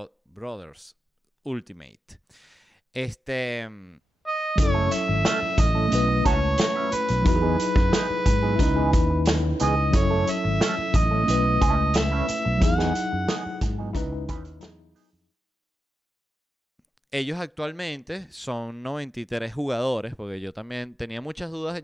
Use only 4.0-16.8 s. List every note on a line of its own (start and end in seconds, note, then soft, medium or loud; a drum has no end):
4.28 4.57 D#5 medium
4.56 4.88 F#1 medium
4.56 5.88 F#3 medium
4.56 5.89 C#4 medium
4.56 muted clean electric guitar stroke soft
4.56 kick loud
4.56 closed hi-hat medium
4.60 5.90 E4 medium
4.60 5.91 A4 medium
4.60 4.95 C#5 medium
4.74 4.88 A3 medium
4.74 4.88 C#4 medium
4.74 4.88 E4 medium
4.74 4.88 A4 medium
4.91 5.62 E5 loud
4.91 closed hi-hat medium
5.08 5.23 G#1 medium
5.08 muted clean electric guitar stroke soft
5.25 5.38 A3 medium
5.25 5.38 C#4 medium
5.25 5.39 E4 medium
5.25 5.39 A4 medium
5.25 snare medium
5.25 closed hi-hat medium
5.42 muted fingered electric bass stroke soft
5.58 5.88 A1 medium
5.58 6.26 D#5 medium
5.58 muted clean electric guitar stroke soft
5.58 kick medium
5.58 closed hi-hat medium
5.75 5.86 A3 soft
5.75 5.86 C#4 soft
5.75 5.86 E4 soft
5.75 5.85 A4 soft
5.88 7.21 A3 medium
5.88 7.22 C#4 medium
5.88 closed hi-hat medium
5.92 6.21 B1 medium
5.92 7.24 E4 medium
5.92 7.25 B4 medium
6.08 muted clean electric guitar stroke soft
6.25 6.55 C#2 medium
6.25 6.38 F#3 medium
6.25 6.39 C#4 medium
6.25 6.39 E4 medium
6.25 6.33 F#4 medium
6.25 6.39 A4 medium
6.25 6.95 C#5 medium
6.25 kick medium
6.25 closed hi-hat medium
6.42 muted clean electric guitar stroke soft
6.58 muted clean electric guitar stroke soft
6.58 snare loud
6.58 closed hi-hat medium
6.75 6.90 F#3 medium
6.75 6.89 C#4 medium
6.75 6.89 E4 medium
6.75 6.89 B4 medium
6.92 7.26 B4 medium
6.92 muted fingered electric bass stroke soft
6.92 closed hi-hat medium
7.08 7.24 B1 medium
7.08 muted clean electric guitar stroke soft
7.08 closed hi-hat soft
7.22 8.55 F#3 medium
7.22 8.56 D#4 medium
7.22 muted clean electric guitar stroke soft
7.22 kick medium
7.22 closed hi-hat medium
7.26 7.55 E2 medium
7.26 8.54 E4 medium
7.26 7.34 F#4 medium
7.26 9.24 B4 medium
7.36 8.62 G#4 medium
7.42 7.56 F#3 medium
7.42 7.56 B3 medium
7.42 7.56 D#4 medium
7.42 7.56 G#4 medium
7.60 closed hi-hat medium
7.75 7.91 F#2 medium
7.75 muted clean electric guitar stroke soft
7.75 kick medium
7.92 8.06 F#3 medium
7.92 8.06 B3 medium
7.92 8.06 D#4 medium
7.92 8.06 G#4 medium
7.92 snare loud
7.92 closed hi-hat medium
8.10 muted fingered electric bass stroke soft
8.26 8.56 G#2 medium
8.26 muted clean electric guitar stroke soft
8.26 kick medium
8.26 closed hi-hat medium
8.42 8.54 F#3 soft
8.42 8.54 B3 soft
8.42 8.54 D#4 medium
8.42 8.53 G#4 medium
8.56 9.90 C#4 medium
8.56 9.89 E4 medium
8.56 muted clean electric guitar stroke soft
8.56 kick medium
8.60 8.94 C#2 medium
8.60 9.91 D#4 medium
8.60 9.93 B4 medium
8.60 closed hi-hat medium
8.76 8.90 E3 medium
8.76 8.90 B3 medium
8.76 8.90 D#4 medium
8.76 8.90 G#4 medium
8.93 9.52 D#2 medium
8.93 kick medium
8.93 closed hi-hat medium
9.10 muted clean electric guitar stroke soft
9.26 muted clean electric guitar stroke soft
9.26 snare medium
9.26 closed hi-hat medium
9.43 muted clean electric guitar stroke soft
9.60 9.90 C#2 medium
9.60 9.73 E3 medium
9.60 9.74 B3 medium
9.60 9.74 D#4 medium
9.60 9.74 G#4 medium
9.60 9.99 D#5 medium
9.60 closed hi-hat medium
9.90 10.23 F#1 medium
9.90 11.23 F#3 medium
9.90 11.24 C#4 medium
9.90 muted clean electric guitar stroke soft
9.90 kick medium
9.90 closed hi-hat medium
9.95 11.26 E4 medium
9.95 11.26 A4 medium
9.95 10.32 C#5 medium
10.10 10.24 A3 medium
10.10 10.24 C#4 medium
10.10 10.24 E4 medium
10.10 10.24 A4 medium
10.27 10.98 E5 medium
10.27 closed hi-hat medium
10.44 10.59 G#1 medium
10.44 muted clean electric guitar stroke soft
10.60 10.74 A3 medium
10.60 10.74 C#4 medium
10.60 10.74 E4 medium
10.60 10.75 A4 medium
10.60 snare loud
10.60 closed hi-hat medium
10.79 muted fingered electric bass stroke soft
10.94 11.24 A1 medium
10.94 11.98 D#5 medium
10.94 muted clean electric guitar stroke soft
10.94 kick medium
10.94 closed hi-hat medium
11.11 11.22 A3 soft
11.11 11.22 C#4 soft
11.11 11.22 E4 soft
11.11 11.21 A4 soft
11.24 12.57 A3 medium
11.24 12.58 C#4 medium
11.28 11.57 B1 medium
11.28 12.59 E4 medium
11.28 12.60 B4 medium
11.28 closed hi-hat medium
11.45 muted clean electric guitar stroke soft
11.61 12.20 C#2 medium
11.61 11.81 A3 medium
11.61 11.77 C#4 medium
11.61 11.77 E4 medium
11.61 11.76 A4 medium
11.61 kick medium
11.61 closed hi-hat medium
11.77 muted clean electric guitar stroke soft
11.94 12.63 E5 medium
11.94 muted clean electric guitar stroke soft
11.94 snare loud
11.94 closed hi-hat medium
12.11 12.25 A3 medium
12.11 12.25 C#4 medium
12.11 12.25 E4 medium
12.11 12.25 B4 medium
12.28 muted clean electric guitar stroke soft
12.28 muted fingered electric bass stroke soft
12.28 closed hi-hat medium
12.45 12.60 B1 medium
12.45 muted clean electric guitar stroke soft
12.58 13.91 F#3 medium
12.58 13.92 D#4 medium
12.58 muted clean electric guitar stroke soft
12.58 kick loud
12.58 closed hi-hat medium
12.62 12.91 E2 medium
12.62 13.92 E4 medium
12.62 13.94 G#4 medium
12.62 13.59 F#5 medium
12.78 12.92 F#3 medium
12.78 12.92 B3 medium
12.78 12.92 D#4 medium
12.78 12.92 G#4 medium
12.78 snare soft
12.95 closed hi-hat medium
13.12 13.27 F#2 medium
13.12 muted clean electric guitar stroke soft
13.28 13.42 F#3 medium
13.28 13.42 B3 medium
13.28 13.42 D#4 medium
13.28 13.42 G#4 medium
13.28 snare loud
13.28 closed hi-hat medium
13.46 muted fingered electric bass stroke soft
13.61 13.91 G#2 medium
13.61 muted clean electric guitar stroke soft
13.61 kick medium
13.61 closed hi-hat medium
13.79 13.90 F#3 soft
13.79 13.90 B3 soft
13.79 13.89 D#4 soft
13.79 13.89 G#4 soft
13.93 14.29 C#2 medium
13.93 14.62 C#4 medium
13.93 14.60 D#4 medium
13.93 14.61 E4 medium
13.93 14.63 B4 medium
13.93 kick medium
13.93 closed hi-hat medium
14.12 muted clean electric guitar stroke soft
14.29 14.58 D#2 medium
14.29 14.42 E3 medium
14.29 14.42 B3 medium
14.29 14.42 D#4 medium
14.29 14.43 B4 medium
14.29 kick medium
14.29 closed hi-hat medium
14.45 closed hi-hat soft
14.60 14.92 E2 medium
14.60 15.28 F#3 medium
14.60 15.28 D#4 medium
14.60 15.29 E4 medium
14.60 15.30 G#4 medium
14.60 muted clean electric guitar stroke soft
14.60 snare loud
14.60 closed hi-hat medium
14.79 muted clean electric guitar stroke soft
14.95 15.09 F#3 medium
14.95 15.09 B3 medium
14.95 15.09 D#4 medium
14.95 15.10 G#4 medium
14.95 open hi-hat medium
15.13 15.27 F2 medium